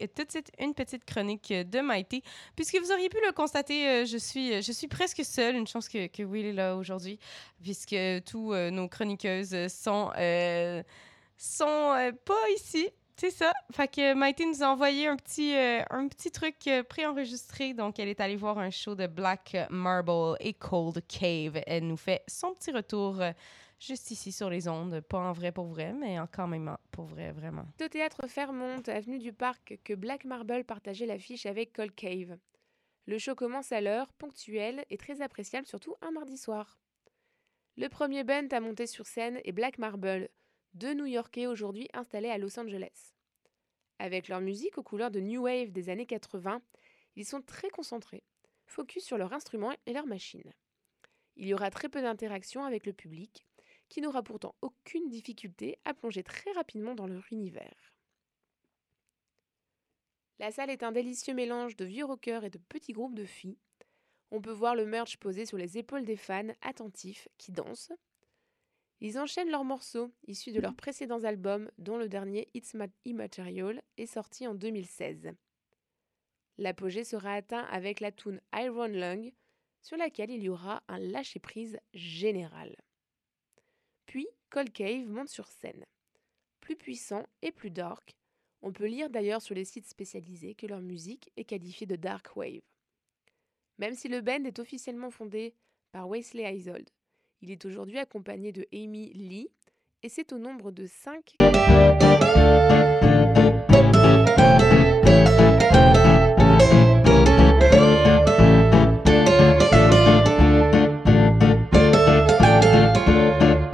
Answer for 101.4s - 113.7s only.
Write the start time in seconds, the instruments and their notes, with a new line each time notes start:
Already playing: upright bass G1, violin G4, steel-string acoustic guitar D5
101.53 violin G4, steel-string acoustic guitar E5
101.67 upright bass D2, steel-string acoustic guitar D3 G3 A#3 D4 G4
102.00 steel-string acoustic guitar D3 G3 A#3 D4 G4 D5, violin G4
102.20 violin A4, steel-string acoustic guitar F5
102.35 upright bass D2, steel-string acoustic guitar D3 A3 D4 F4 A4
102.69 steel-string acoustic guitar D3 A3 D4 F4 A4
103.02 upright bass A1, steel-string acoustic guitar D3 A3 D4 F4 A4
103.35 steel-string acoustic guitar D3 A3 D4 F4 A4
103.69 upright bass A1, steel-string acoustic guitar C#3 E3 A3 C#4 G4, violin E4
103.73 steel-string acoustic guitar C#5
103.92 violin A4, steel-string acoustic guitar E5
104.03 steel-string acoustic guitar C#3 E3 A3 C#4 G4
104.26 violin A#4, steel-string acoustic guitar F5
104.37 upright bass E1, steel-string acoustic guitar C#3 E3 A3 C#4 G4 G5, violin C5
104.59 violin A4, steel-string acoustic guitar E5
104.71 steel-string acoustic guitar C#3 E3 A3 C#4 G4
105.03 upright bass A1, steel-string acoustic guitar C#3 E3 A3 C#4 G4 C#5, violin E4
105.26 violin A4, steel-string acoustic guitar E5
105.38 steel-string acoustic guitar C#3 E3 A3 C#4 G4
105.60 violin A#4, steel-string acoustic guitar F5
105.70 upright bass E1, steel-string acoustic guitar C#3 E3 A3 C#4 G4 G5, violin C5
105.92 violin A4, steel-string acoustic guitar E5
106.04 steel-string acoustic guitar C#3 E3 A3 C#4 G4
106.37 upright bass A1, steel-string acoustic guitar C#3 E3 A3 C#4 G4 A4, violin C#4
106.59 violin E4, steel-string acoustic guitar C5
106.70 upright bass A#1, steel-string acoustic guitar C#3 E3 A3 C#4 G4
107.04 upright bass C2, steel-string acoustic guitar C#3 E3 A3 C#4 G4 A#4, violin C#4
107.26 violin C#4, steel-string acoustic guitar A4
107.37 upright bass C#2, steel-string acoustic guitar C#3 E3 A3 C#4 G4
107.58 violin E4, steel-string acoustic guitar C5
107.70 upright bass D2, steel-string acoustic guitar D3 A3 D4 F4 A4 D5, violin F4
108.05 steel-string acoustic guitar D3 A3 D4 F4 A4
108.25 violin A4, steel-string acoustic guitar E5
108.38 upright bass A1, steel-string acoustic guitar C#3 E3 A3 C#4 G4
108.72 steel-string acoustic guitar C#3 E3 A3 C#4 G4
109.05 upright bass D2, steel-string acoustic guitar D3 A3 D4 F4 A4, violin D4
109.25 violin F4, steel-string acoustic guitar C#5
109.39 steel-string acoustic guitar D3 A3 D4 F4 A4
109.58 violin F4, steel-string acoustic guitar D5
109.70 upright bass A1, steel-string acoustic guitar D3 A3 D4 F4 A4 E5, violin A4
109.91 violin F4, steel-string acoustic guitar D5
110.05 steel-string acoustic guitar D3 A3 D4 F4 A4
110.23 violin D4, steel-string acoustic guitar A4
110.38 upright bass D2, steel-string acoustic guitar D3 A3 D4 F4 A4
110.72 steel-string acoustic guitar D3 A3 D4 F4 A4
111.05 upright bass A1, steel-string acoustic guitar D3 A3 D4 F4 A4
111.40 steel-string acoustic guitar D3 A3 D4 F4 A4
111.72 upright bass D2, steel-string acoustic guitar D3 A3 D4 F4 A4 D5, violin F4
111.93 violin A4, steel-string acoustic guitar E5
112.06 steel-string acoustic guitar D3 A3 D4 F4 A4
112.26 violin A4, steel-string acoustic guitar F5
112.39 upright bass A1, steel-string acoustic guitar D3 A3 D4 F4 A4 G5, violin D5
112.60 violin A4, steel-string acoustic guitar F5
112.73 steel-string acoustic guitar D3 A3 D4 F4 A4
112.95 violin F4, steel-string acoustic guitar C#5
113.06 upright bass D2, steel-string acoustic guitar D3 A3 D4 F4 A4
113.40 steel-string acoustic guitar D3 A3 D4 F4 A4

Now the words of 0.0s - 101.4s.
euh, tout de suite une petite chronique euh, de Maïté. Puisque vous auriez pu le constater, euh, je suis, je suis presque seule. Une chance que, que Will est là aujourd'hui, puisque tous euh, nos chroniqueuses sont, euh, sont euh, pas ici. C'est ça. Fait que Maïté nous a envoyé un petit, euh, un petit truc euh, préenregistré. Donc, elle est allée voir un show de Black Marble et Cold Cave. Elle nous fait son petit retour euh, juste ici sur les ondes. Pas en vrai pour vrai, mais quand même pour vrai, vraiment. au théâtre Fairmont, avenue du Parc, que Black Marble partageait l'affiche avec Cold Cave. Le show commence à l'heure, ponctuel et très appréciable, surtout un mardi soir. Le premier band à monter sur scène est Black Marble, deux New-Yorkais aujourd'hui installés à Los Angeles. Avec leur musique aux couleurs de New Wave des années 80, ils sont très concentrés, focus sur leurs instruments et leurs machines. Il y aura très peu d'interaction avec le public, qui n'aura pourtant aucune difficulté à plonger très rapidement dans leur univers. La salle est un délicieux mélange de vieux rockers et de petits groupes de filles. On peut voir le merch posé sur les épaules des fans attentifs qui dansent. Ils enchaînent leurs morceaux issus de leurs précédents albums, dont le dernier It's Ma- Immaterial est sorti en 2016. L'apogée sera atteint avec la tune Iron Lung, sur laquelle il y aura un lâcher-prise général. Puis, Cold Cave monte sur scène. Plus puissant et plus dark, on peut lire d'ailleurs sur les sites spécialisés que leur musique est qualifiée de dark wave. Même si le band est officiellement fondé par Wesley Eisold, il est aujourd'hui accompagné de Amy Lee et c'est au nombre de cinq